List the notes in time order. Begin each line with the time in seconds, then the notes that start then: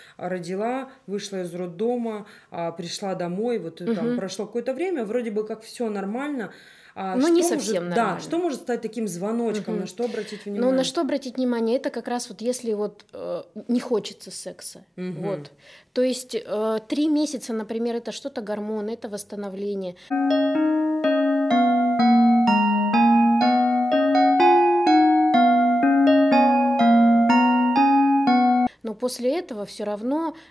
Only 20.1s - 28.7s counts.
Already playing: C#4 C#5 F#5
20.31 D#5
20.55 D#4 D#5
21.04 C#4 D#5
21.51 B3 F5
21.99 A#3 F#5
22.47 G#3 A#5
22.93 A#3 G#5
23.41 B3 D#5 F#5
23.92 C#4 D#5
24.15 F#5
24.40 F4 G#5
24.86 D#4 F#5
25.34 B3 F5
25.83 C#4
26.07 D#5
26.32 B3 C#5 G#5
26.79 A#3 F5
27.29 B3 A#5
27.76 C#4 G#5
28.27 B3 F#5